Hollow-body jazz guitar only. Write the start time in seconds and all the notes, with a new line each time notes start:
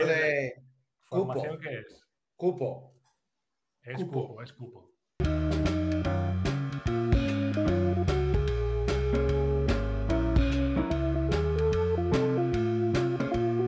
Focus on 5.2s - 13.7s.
6.05 D#3 F#3 C#4 F4
7.65 D#3 F#3 C#4 F4
9.13 A#3 C#4 G#4 C5
9.68 A#3 C#4 G#4 C5
10.08 F#3 C#4 E4 A#4
10.76 F#3 C#4 E4 A#4
12.12 F3 C4 D#4 A4
13.20 A#3 C#4 G#4 C5